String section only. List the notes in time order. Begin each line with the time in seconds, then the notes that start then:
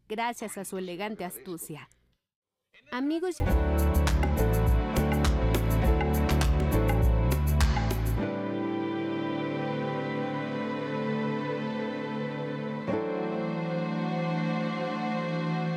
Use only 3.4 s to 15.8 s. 3.50 D3 A3 C4 E4 F#4
8.19 D3 A3 C4 G4 B4
10.54 A4
12.90 E3 A3 D4 F#4 C5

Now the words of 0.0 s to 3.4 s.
gracias a su elegante astucia. Amigos